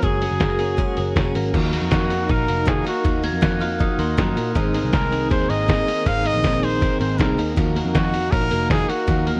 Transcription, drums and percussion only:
0.03 kick, closed hi-hat
0.22 open hi-hat
0.40 kick, snare, closed hi-hat
0.59 open hi-hat
0.78 kick, closed hi-hat
0.97 open hi-hat
1.16 kick, snare, closed hi-hat
1.35 open hi-hat
1.54 kick, crash, ride
1.73 open hi-hat
1.91 kick, snare, ride
2.10 open hi-hat
2.29 kick, ride
2.48 open hi-hat
2.67 kick, snare, ride
2.87 open hi-hat
3.05 kick, ride
3.24 open hi-hat
3.42 kick, snare, ride
3.61 open hi-hat
3.80 kick, ride
3.99 open hi-hat
4.18 kick, snare, ride
4.37 open hi-hat
4.55 kick, ride
4.74 open hi-hat
4.93 kick, snare, ride
5.12 open hi-hat
5.31 kick, ride
5.50 open hi-hat
5.69 kick, snare, ride
5.88 open hi-hat
6.06 kick, ride
6.26 open hi-hat
6.44 kick, snare, ride
6.63 open hi-hat
6.82 kick, ride
7.01 open hi-hat
7.20 kick, snare, ride
7.39 open hi-hat
7.57 kick, ride
7.76 open hi-hat
7.95 kick, snare, ride
8.14 open hi-hat
8.32 kick, ride
8.51 open hi-hat
8.70 kick, snare, ride
8.89 open hi-hat
9.08 kick, ride
9.27 open hi-hat

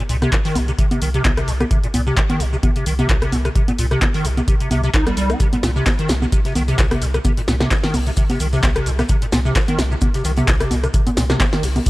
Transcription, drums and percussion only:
0.09 open hi-hat, shaker
0.22 cross-stick, closed hi-hat, high conga, shaker
0.32 kick, clap, closed hi-hat, shaker
0.45 open hi-hat, shaker
0.55 open hi-hat, high conga, shaker
0.68 closed hi-hat, shaker
0.79 kick, closed hi-hat, shaker
0.91 closed hi-hat, high conga, shaker
1.02 open hi-hat, shaker
1.14 closed hi-hat, shaker
1.25 kick, clap, closed hi-hat, high conga, shaker
1.37 cross-stick, closed hi-hat, shaker
1.48 open hi-hat, shaker
1.60 cross-stick, closed hi-hat, high conga, shaker
1.71 kick, closed hi-hat, shaker
1.84 closed hi-hat, shaker
1.94 open hi-hat, high conga, shaker
2.07 shaker
2.17 kick, clap, closed hi-hat, shaker
2.30 closed hi-hat, high conga, shaker
2.40 open hi-hat, shaker
2.53 shaker
2.63 kick, closed hi-hat, high conga, shaker
2.76 closed hi-hat, shaker
2.86 open hi-hat, shaker
2.99 closed hi-hat, high conga, shaker
3.09 kick, clap, closed hi-hat, shaker
3.22 cross-stick, closed hi-hat, shaker
3.32 open hi-hat, high conga, shaker
3.45 cross-stick, closed hi-hat, shaker
3.55 kick, closed hi-hat, shaker
3.68 closed hi-hat, high conga, shaker
3.79 open hi-hat, shaker
3.91 cross-stick, closed hi-hat, shaker
4.02 kick, clap, closed hi-hat, high conga, shaker
4.14 open hi-hat, shaker
4.25 open hi-hat, shaker
4.37 closed hi-hat, high conga, shaker
4.48 kick, closed hi-hat, shaker
4.60 closed hi-hat, shaker
4.71 open hi-hat, high conga, shaker
4.84 closed hi-hat, shaker
4.94 kick, clap, closed hi-hat, shaker
5.07 cross-stick, closed hi-hat, high conga, shaker
5.17 open hi-hat, shaker
5.30 cross-stick, closed hi-hat, shaker
5.40 kick, closed hi-hat, shaker
5.53 closed hi-hat, high conga, shaker
5.63 snare, open hi-hat, shaker
5.76 shaker
5.86 kick, snare, clap, closed hi-hat, high conga, shaker
5.99 closed hi-hat, shaker
6.09 snare, open hi-hat, shaker
6.22 high conga, shaker
6.32 kick, closed hi-hat, shaker
6.45 snare, closed hi-hat, shaker
6.55 snare, open hi-hat, high conga, shaker
6.68 closed hi-hat, shaker
6.78 kick, snare, clap, closed hi-hat, shaker
6.91 cross-stick, closed hi-hat, high conga, shaker
7.02 open hi-hat, shaker
7.14 cross-stick, closed hi-hat, shaker
7.25 kick, closed hi-hat, high conga, shaker
7.37 closed hi-hat, shaker
7.48 snare, open hi-hat, shaker
7.60 cross-stick, snare, closed hi-hat, high conga, shaker
7.71 kick, snare, clap, closed hi-hat, shaker
7.84 snare, open hi-hat, shaker
7.94 open hi-hat, high conga, shaker
8.07 closed hi-hat, shaker
8.17 kick, closed hi-hat, shaker
8.30 snare, closed hi-hat, high conga, shaker
8.39 open hi-hat, shaker
8.53 snare, closed hi-hat, shaker
8.63 kick, snare, clap, closed hi-hat, high conga, shaker
8.76 cross-stick, closed hi-hat, shaker
8.86 open hi-hat, shaker
8.99 cross-stick, snare, closed hi-hat, high conga, shaker
9.09 kick, closed hi-hat, shaker
9.22 closed hi-hat, shaker
9.32 snare, open hi-hat, high conga, shaker
9.45 shaker
9.55 kick, snare, clap, closed hi-hat, shaker
9.68 closed hi-hat, high conga, shaker
9.79 snare, open hi-hat, shaker
9.92 shaker
10.01 kick, closed hi-hat, high conga, shaker
10.14 snare, closed hi-hat, shaker
10.24 snare, open hi-hat, shaker
10.37 closed hi-hat, high conga, shaker
10.48 kick, snare, clap, closed hi-hat, shaker
10.60 cross-stick, closed hi-hat, shaker
10.71 open hi-hat, high conga, shaker
10.84 cross-stick, closed hi-hat, shaker
10.94 kick, closed hi-hat, shaker
11.07 closed hi-hat, high conga, shaker
11.17 snare, open hi-hat, shaker
11.30 cross-stick, snare, closed hi-hat, shaker
11.40 kick, snare, clap, closed hi-hat, high conga, shaker
11.53 snare, open hi-hat, shaker
11.63 open hi-hat, shaker
11.76 closed hi-hat, high conga, shaker
11.86 kick, closed hi-hat, shaker

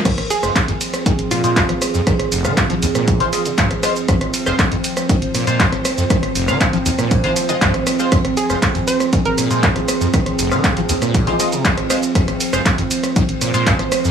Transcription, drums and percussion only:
0.05 kick, cross-stick, closed hi-hat, crash, ride, shaker
0.18 cross-stick, closed hi-hat
0.30 snare, open hi-hat, ride, shaker
0.43 cross-stick, shaker
0.56 kick, cross-stick, snare, clap, closed hi-hat, ride, shaker
0.68 snare, closed hi-hat
0.81 open hi-hat, ride, shaker
0.94 cross-stick, snare, closed hi-hat, shaker
1.06 kick, closed hi-hat, ride, shaker
1.19 closed hi-hat
1.31 cross-stick, open hi-hat, ride, shaker
1.44 closed hi-hat, ride, shaker
1.56 kick, snare, clap, closed hi-hat, ride, shaker
1.69 cross-stick, closed hi-hat
1.82 cross-stick, open hi-hat, ride, shaker
1.94 snare, shaker
2.07 kick, cross-stick, closed hi-hat, ride, shaker
2.20 cross-stick, closed hi-hat
2.32 open hi-hat, ride, shaker
2.45 cross-stick, shaker
2.57 kick, cross-stick, snare, clap, closed hi-hat, ride, shaker
2.70 closed hi-hat, ride
2.82 open hi-hat, ride, shaker
2.95 cross-stick, closed hi-hat, shaker
3.08 kick, closed hi-hat, ride, shaker
3.20 snare, closed hi-hat
3.33 cross-stick, open hi-hat, ride, shaker
3.45 closed hi-hat, shaker
3.57 kick, snare, clap, closed hi-hat, ride, shaker
3.71 cross-stick, closed hi-hat
3.83 cross-stick, open hi-hat, ride, shaker
3.96 shaker
4.08 kick, cross-stick, closed hi-hat, ride, shaker
4.21 cross-stick, closed hi-hat
4.34 snare, open hi-hat, ride, shaker
4.46 cross-stick, shaker
4.59 kick, cross-stick, snare, clap, closed hi-hat, ride, shaker
4.72 snare, closed hi-hat
4.84 open hi-hat, ride, shaker
4.97 cross-stick, snare, closed hi-hat, shaker
5.09 kick, closed hi-hat, ride, shaker
5.22 closed hi-hat
5.35 cross-stick, open hi-hat, ride, shaker
5.47 closed hi-hat, ride, shaker
5.60 kick, snare, clap, closed hi-hat, ride, shaker
5.73 cross-stick, closed hi-hat
5.85 cross-stick, open hi-hat, ride, shaker
5.98 snare, shaker
6.10 kick, cross-stick, closed hi-hat, ride, shaker
6.23 cross-stick, closed hi-hat
6.35 open hi-hat, ride, shaker
6.48 cross-stick, shaker
6.61 kick, cross-stick, snare, clap, closed hi-hat, ride, shaker
6.73 closed hi-hat, ride
6.86 open hi-hat, ride, shaker
6.99 cross-stick, closed hi-hat, shaker
7.11 kick, closed hi-hat, ride, shaker
7.24 snare, closed hi-hat
7.36 cross-stick, open hi-hat, ride, shaker
7.49 closed hi-hat, shaker
7.61 kick, snare, clap, closed hi-hat, ride, shaker
7.74 cross-stick, closed hi-hat
7.87 cross-stick, open hi-hat, ride, shaker
7.99 shaker
8.12 kick, cross-stick, closed hi-hat, ride, shaker
8.25 cross-stick, closed hi-hat
8.37 snare, open hi-hat, ride, shaker
8.50 cross-stick, shaker
8.62 kick, cross-stick, snare, clap, closed hi-hat, ride, shaker
8.75 snare, closed hi-hat
8.87 open hi-hat, ride, shaker
9.00 cross-stick, snare, closed hi-hat, shaker
9.13 kick, closed hi-hat, ride, shaker
9.25 closed hi-hat
9.38 cross-stick, open hi-hat, ride, shaker
9.51 closed hi-hat, ride, shaker
9.63 kick, snare, clap, closed hi-hat, ride, shaker
9.76 cross-stick, closed hi-hat
9.88 cross-stick, open hi-hat, ride, shaker
10.01 snare, shaker
10.13 kick, cross-stick, closed hi-hat, ride, shaker
10.26 cross-stick, closed hi-hat
10.39 open hi-hat, ride, shaker
10.52 cross-stick, shaker
10.64 kick, cross-stick, snare, clap, closed hi-hat, ride, shaker
10.77 closed hi-hat, ride
10.89 open hi-hat, ride, shaker
11.02 cross-stick, closed hi-hat, shaker
11.14 kick, closed hi-hat, ride, shaker
11.27 snare, closed hi-hat
11.40 cross-stick, open hi-hat, ride, shaker
11.52 closed hi-hat, shaker
11.65 kick, snare, clap, closed hi-hat, ride, shaker
11.78 cross-stick, closed hi-hat
11.90 cross-stick, open hi-hat, ride, shaker
12.03 shaker
12.15 kick, cross-stick, closed hi-hat, ride, shaker
12.28 cross-stick, closed hi-hat
12.40 snare, open hi-hat, ride, shaker
12.53 cross-stick, shaker
12.66 kick, cross-stick, snare, clap, closed hi-hat, ride, shaker
12.78 snare, closed hi-hat
12.91 open hi-hat, ride, shaker
13.03 cross-stick, snare, closed hi-hat, shaker
13.16 kick, closed hi-hat, ride, shaker
13.29 closed hi-hat
13.41 cross-stick, open hi-hat, ride, shaker
13.54 closed hi-hat, ride, shaker
13.67 kick, snare, clap, closed hi-hat, ride, shaker
13.79 cross-stick, closed hi-hat
13.91 cross-stick, open hi-hat, ride, shaker
14.04 snare, shaker

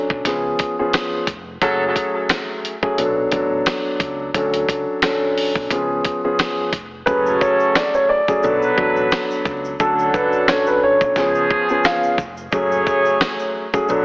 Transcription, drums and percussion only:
0.10 kick
0.25 kick, snare, closed hi-hat
0.59 kick, closed hi-hat
0.93 snare, closed hi-hat
1.27 kick, closed hi-hat
1.62 kick, closed hi-hat
1.96 kick, closed hi-hat
2.29 snare, closed hi-hat
2.65 closed hi-hat
2.83 kick
2.98 closed hi-hat
3.32 kick, closed hi-hat
3.66 snare, closed hi-hat
4.00 kick, closed hi-hat
4.34 kick, closed hi-hat
4.54 closed hi-hat
4.69 kick, closed hi-hat
5.02 snare, closed hi-hat
5.38 open hi-hat
5.56 kick
5.70 kick, closed hi-hat
6.04 kick, closed hi-hat
6.39 snare, closed hi-hat
6.73 kick, closed hi-hat
7.07 kick, shaker
7.26 shaker
7.41 kick, shaker
7.60 shaker
7.75 snare, shaker
7.94 shaker
8.28 kick, shaker
8.43 shaker
8.62 shaker
8.78 kick
8.96 shaker
9.12 snare, shaker
9.31 shaker
9.45 kick, shaker
9.65 shaker
9.80 kick, shaker
9.99 shaker
10.14 kick, shaker
10.33 shaker
10.48 snare, shaker
10.67 shaker
11.01 kick, shaker
11.16 kick, snare, shaker
11.35 shaker
11.50 kick
11.69 shaker
11.84 snare, shaker
12.03 shaker
12.18 kick, shaker
12.37 shaker
12.52 kick, shaker
12.72 shaker
12.87 kick, shaker
13.05 shaker
13.21 snare, shaker
13.39 shaker
13.74 kick, shaker
13.89 shaker

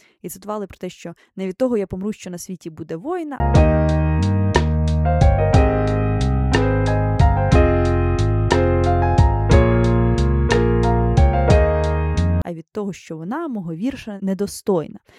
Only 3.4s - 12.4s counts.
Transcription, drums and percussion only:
3.55 kick, closed hi-hat
3.89 closed hi-hat
4.22 closed hi-hat
4.55 cross-stick, closed hi-hat
4.88 closed hi-hat
5.21 kick, closed hi-hat
5.54 kick, closed hi-hat
5.87 closed hi-hat
6.21 closed hi-hat
6.53 cross-stick, closed hi-hat
6.86 closed hi-hat
7.19 kick, closed hi-hat
7.52 kick, closed hi-hat
7.85 closed hi-hat
8.19 closed hi-hat
8.51 cross-stick, closed hi-hat
8.84 closed hi-hat
9.18 kick, closed hi-hat
9.51 kick, closed hi-hat
9.84 closed hi-hat
10.18 closed hi-hat
10.51 cross-stick, closed hi-hat
10.83 closed hi-hat
11.17 kick, closed hi-hat
11.50 kick, closed hi-hat
11.84 closed hi-hat
12.17 closed hi-hat

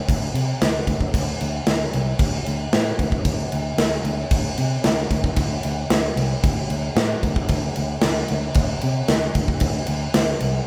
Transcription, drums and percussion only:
0.09 kick, crash
0.35 crash
0.62 snare, crash
0.87 kick, crash
1.01 kick
1.14 kick, crash
1.41 crash
1.67 snare, crash
1.93 crash
2.19 kick, crash
2.46 crash
2.73 snare, crash
2.99 kick, crash
3.12 kick
3.25 kick, crash
3.52 crash
3.78 snare, crash
4.05 crash
4.31 kick, crash
4.58 crash
4.84 snare, crash
5.11 kick, crash
5.24 kick
5.36 kick, crash
5.63 crash
5.90 snare, crash
6.17 crash
6.44 kick, crash
6.70 crash
6.96 snare, crash
7.23 kick, crash
7.36 kick
7.48 kick, crash
7.76 crash
8.01 snare, crash
8.28 crash
8.54 kick, crash
8.81 crash
9.08 snare, crash
9.35 kick, crash
9.48 kick
9.60 kick, crash
9.87 crash
10.14 snare, crash
10.40 crash

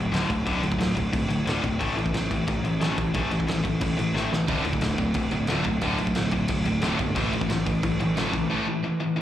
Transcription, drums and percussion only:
0.14 snare, crash
0.30 kick, crash
0.47 kick, crash
0.63 crash
0.72 kick
0.81 snare, crash
0.97 kick, crash
1.13 kick, crash
1.30 crash
1.47 snare, crash
1.64 kick, crash
1.81 kick, crash
1.98 crash
2.06 kick
2.14 snare, crash
2.31 kick, crash
2.48 kick, crash
2.65 crash
2.81 snare, crash
2.98 kick, crash
3.14 kick, crash
3.31 crash
3.40 kick
3.48 snare, crash
3.65 kick, crash
3.81 kick, crash
3.99 crash
4.16 snare
4.33 snare
4.48 kick, crash
4.65 crash
4.73 kick
4.81 snare, crash
4.98 kick, crash
5.14 kick, crash
5.31 crash
5.47 snare, crash
5.64 kick, crash
5.81 kick, crash
5.98 crash
6.07 kick
6.15 snare, crash
6.31 kick, crash
6.48 kick, crash
6.65 crash
6.82 snare, crash
6.99 kick, crash
7.16 kick, crash
7.33 crash
7.41 kick
7.50 snare, crash
7.67 kick, crash
7.83 kick, crash
8.00 crash
8.17 snare, crash
8.34 kick, crash

